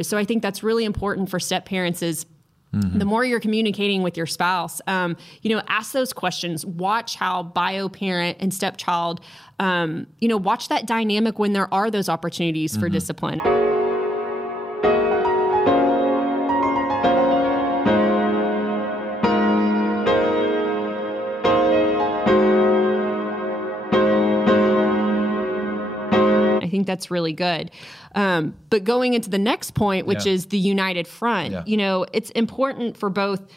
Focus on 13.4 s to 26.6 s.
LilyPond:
\new Staff \with { instrumentName = "Grand piano" } { \time 4/4 \key aes \mixolydian \tempo 4 = 109 << { aes''16 r2 r8. ges''16 bes''8 aes''16~ | aes''16 r4 r16 bes''16 c'''16 bes''16 aes''8 ges''16 f''16 des''8. | r1 | r2. ees''8 aes''8 |
r1 | r1 | } \\ { <bes ges' aes' des''>4. r4 <bes ges' aes' ees''>4~ <bes ges' aes' ees''>16 r16 | <bes des' f' c''>4. r4 <bes des' f' c''>4~ <bes des' f' c''>16 r16 | <aes ees' f' c''>4. r4 <aes ees' f' bes'>4~ <aes ees' f' bes'>16 r16 | <bes ees' aes' c''>4. r4 <bes ees' aes' c''>4~ <bes ees' aes' c''>16 r16 |
<aes ees' ges' c''>4. r4. <aes ees' ges' c''>4 | <aes ees' ges' c''>4. r4. <aes ees' ges' c''>4 | } >> }